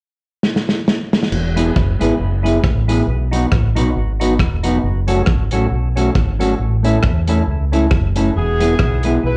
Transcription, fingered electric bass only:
1.32 E1
1.76 F#1
2.01 G#1
2.20 F#1
2.64 A1
3.07 B1
3.52 A1
3.76 B1
3.96 G#1
4.40 E1
4.83 F#1
5.27 G#1
5.52 A1
5.71 B1
6.16 G#1
6.59 A1
7.04 E2
7.47 C#2
7.91 F#1
8.36 E1
8.79 B1
9.24 B1

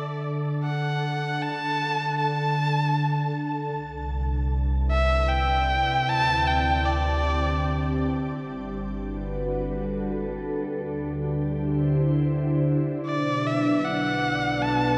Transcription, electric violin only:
Already playing: D5
0.64 F#5
1.42 A5
2.19 A5
4.91 E5
5.29 G5
6.09 A5
6.47 G5
6.85 D5
13.06 D5
13.47 E5
13.85 F#5
14.62 A5

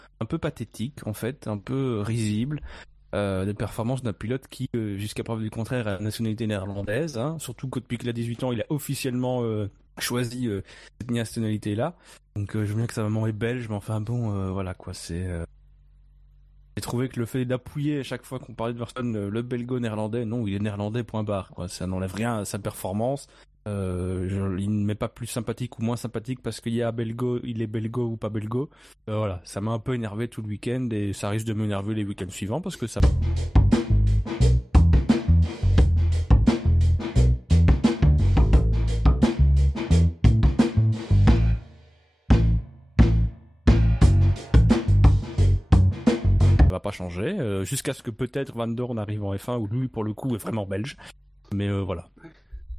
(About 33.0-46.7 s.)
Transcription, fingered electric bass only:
33.03 E1
33.56 G1
33.73 muted fingered electric bass stroke
33.90 G#1
34.40 B1
34.75 E2
35.28 E2
35.63 F#1
35.78 E1
36.30 G#1
36.47 muted fingered electric bass stroke
36.65 E1
37.16 B1
37.51 E2
38.02 D2
38.19 F#1
38.37 G#1
38.53 A1
39.06 B1
39.22 muted fingered electric bass stroke
39.39 C#2
39.90 E2
40.24 A2
40.77 A2
41.11 G1
41.27 A1
42.31 A1
42.99 A1
43.68 A1
44.02 F#1
44.54 A1
44.70 muted fingered electric bass stroke
44.88 G1
45.38 F#1
45.72 F#2
46.24 F#1
46.40 F#1
46.59 E1

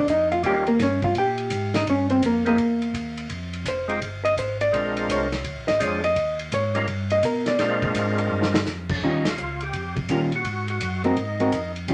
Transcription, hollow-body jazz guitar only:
0.10 D#4 D#5
0.32 F4 F5
0.46 G4 G5
0.68 A#3 A#4
0.83 C#4 C#5
1.04 F4 F5
1.18 G4 G5
1.76 D#4 D#5
1.90 C#4 C#5
2.10 C4 C5
2.26 A#3 A#4
2.47 A#3 A#4
3.68 C5
4.25 D#5
4.39 C5
4.61 D5
5.11 C#5
5.68 D#5
5.83 C#5
6.04 D#5
6.54 C#5
7.12 D#5
7.25 A#4
7.48 D5
9.03 D#3 G3 C#4 F4
10.10 D#3 G3 C#4 F4
11.04 G#3 C4 F#4 A#4
11.40 G#3 C4 F#4 A#4
11.88 D#3 G3 C#4 F4

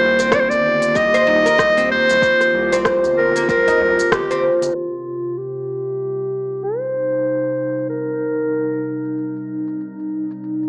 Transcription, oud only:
0.19 C4
0.32 C4
0.95 G4
1.14 C5
1.27 D#4
1.46 A#4
1.58 D#4
1.77 C4
2.73 C4
3.36 A#3
3.49 C4
3.68 D#4
4.31 C4

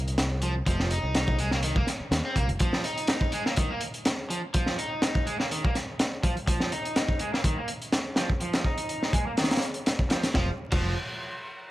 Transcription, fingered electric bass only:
Already playing: C2
0.67 F1
1.03 C2
2.00 muted fingered electric bass stroke
2.11 D#2
2.36 C2
2.49 F1
10.35 F1
10.72 F1

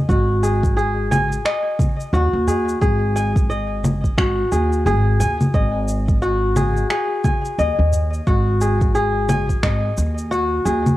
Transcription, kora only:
Already playing: D#5
0.09 F#4
0.43 G#4
0.77 G#4
1.11 G#5
1.45 D#5
2.13 F#4
2.47 G#4
2.81 G#4
3.16 G#5
3.50 D#5
4.18 F#4
4.52 G#4
4.86 G#4
5.20 G#5
5.54 D#5
6.22 F#4
6.56 G#4
6.90 G#4
7.24 G#5
7.59 D#5
8.27 F#4
8.61 G#4
8.95 G#4
9.29 G#5
9.63 D#5
10.31 F#4
10.65 G#4

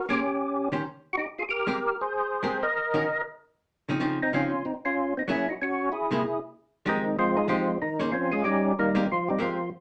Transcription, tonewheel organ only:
0.09 C#4 G4
1.13 F#4
1.17 D#4 G4
1.38 F4 G#4
1.49 G4 A#4
2.01 G#4 C5
2.63 A#4 D#5
4.22 C4 D#4
4.34 C#4 F4
4.65 C4 D#4
4.85 C#4 F4
5.17 C4 D#4
5.30 C#4 E4
5.49 D#4 F#4
5.62 C#4 F#4
5.92 E4 G#4
6.88 D#3 G#3 C4 D#4
7.19 F3 G#3 C4 F4
7.37 G#3 D#4 F4 G#4
7.49 F3 G#3 C4 F4
7.82 D#3 D#4
8.12 F3 C4 C#4 F4
8.32 G#3 C#4 F4 G#4
8.44 G3 C#4 D#4 G4
8.79 D#3 G3 A#3 D#4
9.12 F3 F4
9.28 G3 C4 D#4 G4
9.42 F3 F4

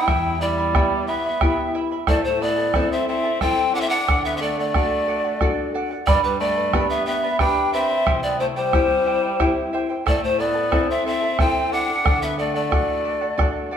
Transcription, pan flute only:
Already playing: G5
0.41 D5
1.07 E5
2.09 D5
2.24 C5
2.42 D5
2.92 E5
3.08 E5
3.41 G5
3.75 F#5
3.81 E5
3.89 F#5
4.25 E5
4.37 E5
4.42 D5
4.60 D5
6.06 D5
6.24 B4
6.40 D5
6.90 E5
7.06 E5
7.40 G5
7.73 E5
8.23 D5
8.40 C5
8.57 C5
10.08 D5
10.24 C5
10.39 D5
10.91 E5
11.07 E5
11.40 G5
11.73 F#5
12.22 E5
12.39 D5
12.55 D5

